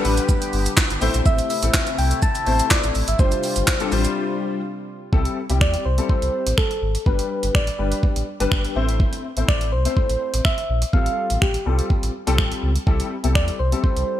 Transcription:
Already playing: analog synth pad D3 B3 G4, soft synth lead B4
0.04 sub bass A1, grand piano G3 B3 D4 B4, open hi-hat, shaker
0.17 closed hi-hat, shaker
0.29 kick, shaker
0.42 closed hi-hat, shaker
0.53 sub bass G1, open hi-hat, shaker
0.66 closed hi-hat, shaker
0.77 kick, snare, clap, shaker
0.90 sub bass G1, closed hi-hat, shaker
1.01 sub bass A1, analog synth pad C3 A3 E4, grand piano A3 C4 E4 C5, open hi-hat, shaker
1.14 sub bass A#1, closed hi-hat, shaker
1.26 sub bass A1, soft synth lead E5, kick, shaker
1.39 closed hi-hat, shaker
1.50 soft synth lead E5, open hi-hat, shaker
1.62 sub bass A1, grand piano A3 C4 E4 A4, closed hi-hat, shaker
1.74 kick, snare, clap, shaker
1.87 closed hi-hat, shaker
1.98 sub bass C2, soft synth lead G5, open hi-hat, shaker
2.11 closed hi-hat, shaker
2.22 soft synth lead A5, kick, shaker
2.35 closed hi-hat, shaker
2.46 sub bass A1, grand piano A3 C4 E4 C5, open hi-hat, shaker
2.60 closed hi-hat, shaker
2.71 soft synth lead D5, kick, snare, clap, shaker
2.84 sub bass A1, closed hi-hat, shaker
2.95 sub bass A1, open hi-hat, shaker
3.08 sub bass G#1, soft synth lead E5, closed hi-hat, shaker
3.19 sub bass G1, analog synth pad C3 G3 F4, grand piano G3 D4 F4 C5, soft synth lead C5, kick, shaker
3.32 closed hi-hat, shaker
3.44 open hi-hat, shaker
3.56 sub bass G1, closed hi-hat, shaker
3.67 kick, snare, clap, shaker
3.80 grand piano G3 D4 F4 A4, closed hi-hat, shaker
3.91 sub bass A1, grand piano G3 D4 F4 C5, open hi-hat, shaker
4.05 closed hi-hat, shaker
5.12 sub bass C2, grand piano G3 C4 E4 A4, kick
5.25 closed hi-hat
5.50 sub bass C2, grand piano G3 C4 E4 G4, closed hi-hat
5.61 sub bass E2, soft synth lead D5, finger snap, kick
5.74 closed hi-hat
5.85 sub bass C2, soft synth lead C5
5.98 grand piano G3 C4 E4 A4, closed hi-hat
6.09 soft synth lead C5, kick
6.22 sub bass C2, closed hi-hat
6.46 sub bass A1, closed hi-hat
6.58 soft synth lead A4, finger snap, kick
6.71 closed hi-hat
6.82 sub bass G#1
6.95 closed hi-hat
7.06 sub bass G1, grand piano G3 B3 D4 B4, soft synth lead B4, kick
7.19 closed hi-hat
7.43 sub bass G1, closed hi-hat
7.55 sub bass A1, soft synth lead D5, finger snap, kick
7.67 closed hi-hat
7.79 sub bass G1, grand piano G3 B3 D4 B4
7.92 closed hi-hat
8.03 kick
8.16 sub bass A1, closed hi-hat
8.40 sub bass G1, grand piano G3 B3 D4 B4, closed hi-hat
8.52 sub bass G1, finger snap, kick
8.65 closed hi-hat
8.76 sub bass A1, grand piano A3 C4 E4 C5
8.89 closed hi-hat
9.00 kick
9.13 closed hi-hat
9.37 sub bass A1, grand piano A3 C4 E4 C5, closed hi-hat
9.48 sub bass A1, soft synth lead D5, finger snap, kick
9.61 closed hi-hat
9.72 sub bass C2, soft synth lead C5
9.85 grand piano A3 C4 E4 C5, closed hi-hat
9.97 soft synth lead C5, kick
10.09 sub bass A1, closed hi-hat
10.34 sub bass A1, closed hi-hat
10.45 soft synth lead E5, finger snap, kick
10.58 closed hi-hat
10.69 sub bass A#1
10.82 closed hi-hat
10.93 sub bass A1, grand piano G3 C4 F4 A4, soft synth lead F5, kick
11.06 closed hi-hat
11.30 sub bass A1, closed hi-hat
11.42 sub bass A1, soft synth lead G4, finger snap, kick
11.54 closed hi-hat
11.66 sub bass C2, grand piano G3 C4 F4 A4
11.79 closed hi-hat
11.90 kick
12.03 sub bass A1, closed hi-hat
12.27 sub bass C2, grand piano G3 C4 F4 A4, closed hi-hat
12.38 sub bass A1, finger snap, kick
12.52 closed hi-hat
12.63 sub bass C#2
12.76 closed hi-hat
12.87 sub bass C2, grand piano G3 C4 E4 A4, kick
13.00 closed hi-hat
13.23 sub bass C2, grand piano G3 C4 E4 A4, closed hi-hat
13.35 sub bass E2, soft synth lead D5, finger snap, kick
13.48 closed hi-hat
13.59 sub bass C2, soft synth lead C5
13.72 grand piano G3 C4 E4 A4, closed hi-hat
13.84 soft synth lead C5, kick
13.96 sub bass C2, closed hi-hat

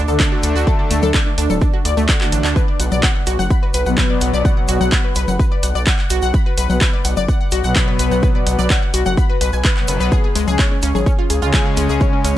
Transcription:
0.08 analog synth bass D2, analog synth pad D3 A3 D4, synth pluck A4, shaker
0.20 synth pluck D4, kick, clap, shaker
0.32 synth pluck F#4
0.43 analog synth bass D2, synth pluck A4, closed hi-hat, shaker
0.55 analog synth bass D2, synth pluck F#4, shaker
0.67 synth pluck A4, kick, shaker
0.79 synth pluck A4
0.91 analog synth bass D2, synth pluck A3, closed hi-hat, shaker
1.02 analog synth bass D2, analog synth pad D3 A3 D4, synth pluck A4, low conga, shaker
1.14 synth pluck D5, kick, clap, shaker
1.26 synth pluck D4
1.38 analog synth bass D2, synth pluck D4, closed hi-hat, shaker
1.50 analog synth bass D1, synth pluck A4, low conga, shaker
1.61 synth pluck D4, kick, shaker
1.74 synth pluck F#4
1.85 analog synth bass D2, synth pluck D5, closed hi-hat, shaker
1.97 analog synth bass D2, synth pluck A3, shaker
2.09 synth pluck F#5, kick, clap, shaker
2.21 analog synth pad D3 A3 D4, synth pluck F#4, clap
2.32 analog synth bass A1, synth pluck D4, closed hi-hat, shaker
2.44 analog synth bass D2, synth pluck D4, clap, shaker
2.56 synth pluck B4, kick, shaker
2.68 synth pluck D5
2.80 analog synth bass B1, synth pluck F#5, closed hi-hat, shaker
2.92 analog synth bass B1, analog synth pad B2 F#3 B3, synth pluck D5, low conga, shaker
3.03 synth pluck F#5, kick, clap, shaker
3.15 synth pluck F#5
3.26 analog synth bass B1, synth pluck F#4, closed hi-hat, shaker
3.39 analog synth bass F#1, synth pluck F#5, low conga, shaker
3.50 synth pluck B5, kick, shaker
3.63 synth pluck B4
3.74 analog synth bass B1, synth pluck B4, closed hi-hat, shaker
3.86 analog synth bass B1, analog synth pad B2 F#3 B3, synth pluck F#5, shaker
3.98 synth pluck B4, kick, clap, shaker
4.10 synth pluck D5
4.21 analog synth bass B1, synth pluck F#5, closed hi-hat, shaker
4.33 analog synth bass B1, synth pluck D5, shaker
4.45 synth pluck F#5, kick, shaker
4.57 synth pluck F#5
4.68 analog synth bass B1, synth pluck F#4, closed hi-hat, shaker
4.81 analog synth bass B1, analog synth pad B2 F#3 B3, synth pluck F#5, low conga, shaker
4.92 synth pluck B5, kick, clap, shaker
5.04 synth pluck B4
5.15 analog synth bass B1, synth pluck B4, closed hi-hat, shaker
5.28 analog synth bass F#1, synth pluck F#5, low conga, shaker
5.39 synth pluck B4, kick, shaker
5.52 synth pluck D5
5.63 analog synth bass B1, synth pluck F#5, closed hi-hat, shaker
5.75 analog synth bass B1, synth pluck D5, shaker
5.87 synth pluck F#5, kick, clap, shaker
5.99 synth pluck F#5, clap
6.10 analog synth bass B1, synth pluck F#4, closed hi-hat, shaker
6.22 analog synth bass B1, synth pluck F#5, shaker
6.34 synth pluck B5, kick, shaker
6.46 synth pluck B4
6.58 analog synth bass B1, synth pluck B4, closed hi-hat, shaker
6.70 analog synth bass B1, analog synth pad B2 F#3 B3, synth pluck F#5, low conga, shaker
6.81 synth pluck B4, kick, clap, shaker
6.93 synth pluck D5
7.05 analog synth bass B1, synth pluck F#5, closed hi-hat, shaker
7.17 analog synth bass F#1, synth pluck D5, low conga, shaker
7.28 synth pluck F#5, kick, shaker
7.41 synth pluck F#5
7.51 analog synth bass B1, synth pluck F#4, closed hi-hat, shaker
7.64 analog synth bass B1, analog synth pad B2 F#3 B3, synth pluck F#5, shaker
7.76 synth pluck B5, kick, clap, shaker
7.88 synth pluck B4
7.99 analog synth bass B1, synth pluck B4, closed hi-hat, shaker
8.11 analog synth bass B1, synth pluck F#5, shaker
8.23 synth pluck B4, kick, shaker
8.35 synth pluck D5
8.46 analog synth bass B1, synth pluck F#5, closed hi-hat, shaker
8.59 analog synth bass B1, analog synth pad B2 F#3 B3, synth pluck D5, low conga, shaker
8.70 synth pluck F#5, kick, clap, shaker
8.82 synth pluck F#5
8.94 analog synth bass B1, synth pluck F#4, closed hi-hat, shaker
9.06 analog synth bass F#1, synth pluck F#5, low conga, shaker
9.17 synth pluck B5, kick, shaker
9.30 synth pluck B4
9.41 analog synth bass B1, synth pluck B4, closed hi-hat, shaker
9.53 analog synth bass B1, synth pluck G#5, shaker
9.64 synth pluck B4, kick, clap, shaker
9.77 analog synth pad B2 F#3 B3, synth pluck F#5, clap
9.88 analog synth bass F#1, synth pluck B4, closed hi-hat, shaker
10.00 analog synth bass B1, synth pluck B4, shaker
10.12 synth pluck G#4, kick, shaker
10.24 synth pluck G#4
10.35 analog synth bass C#2, synth pluck G#3, closed hi-hat, shaker
10.48 analog synth bass C#2, analog synth pad C#3 G#3 C#4, synth pluck G#4, low conga, shaker
10.59 synth pluck C#5, kick, clap, shaker
10.71 synth pluck C#4
10.82 analog synth bass C#2, synth pluck C#4, closed hi-hat, shaker
10.95 analog synth bass G#1, synth pluck G#4, low conga, shaker
11.06 synth pluck C#4, kick, shaker
11.19 synth pluck F4
11.30 analog synth bass C#2, synth pluck G#4, closed hi-hat, shaker
11.42 analog synth bass C#2, analog synth pad C#3 G#3 C#4, synth pluck F4, shaker
11.53 synth pluck G#4, kick, clap, shaker
11.66 synth pluck G#4
11.77 analog synth bass C#2, synth pluck G#3, closed hi-hat, shaker
11.89 analog synth bass C#2, synth pluck G#4, shaker
12.00 synth pluck C#5, kick, shaker
12.13 synth pluck C#4
12.24 analog synth bass C#2, synth pluck C#4, closed hi-hat, shaker

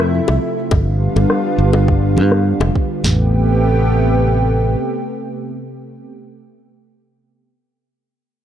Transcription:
Already playing: fingered electric bass F2, analog synth pad C3 F3 A3 E4
0.00 cabasa
0.14 cabasa
0.28 fingered electric bass C2, high bongo
0.59 cabasa
0.71 fingered electric bass G1, analog synth pad D3 G3 B3 F4, kick, high bongo
0.88 cabasa
1.16 fingered electric bass G1, high bongo
1.30 cross-stick, cabasa
1.45 cabasa
1.58 fingered electric bass G1
1.73 high bongo
1.88 kick
2.16 fingered electric bass G2, high bongo
2.32 cross-stick
2.46 cabasa
2.60 fingered electric bass F1, high bongo
2.76 kick
2.91 cabasa
3.04 fingered electric bass A1, analog synth pad C3 A3 B3 G4, snare, floor tom

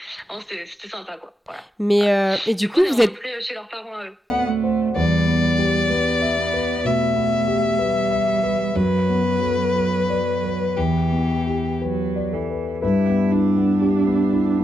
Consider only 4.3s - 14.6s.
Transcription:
Already playing: grand piano A2 C4 A4 C5 D5 F#5, cello B3, violin F#5
4.32 grand piano F#5
4.47 cello A3
4.64 grand piano C5
4.96 grand piano E2, cello G3, violin D5
5.27 grand piano B3
5.58 grand piano G4
5.90 cello B3, grand piano B4
6.22 grand piano E5
6.38 cello B3
6.53 grand piano B4
6.85 grand piano B2, cello A3, violin E5
7.16 grand piano B3
7.48 grand piano G4
7.79 cello G3, grand piano B4
8.11 grand piano E5
8.43 grand piano B4
8.76 grand piano F#2, cello F#3, violin B4
9.09 grand piano B3
9.42 grand piano A4
9.76 grand piano B4
10.10 grand piano D5
10.44 grand piano B4
10.76 grand piano E2, cello E3, violin G4
11.12 grand piano B3
11.47 grand piano G4
11.81 cello F#3, grand piano B4
12.16 grand piano D5
12.32 cello E3, grand piano A4
12.50 grand piano B4
12.82 grand piano G2 B4, harmonium D4 G4 E5, cello E4
13.08 grand piano B3
13.32 cello D4, grand piano E4
13.56 grand piano B3
13.81 grand piano G4
14.07 grand piano B3
14.33 grand piano E4
14.59 grand piano B3

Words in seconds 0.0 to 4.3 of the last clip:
non, C'était sympa, quoi. Voilà. Mais et du coup, est vous êtes chez leurs parents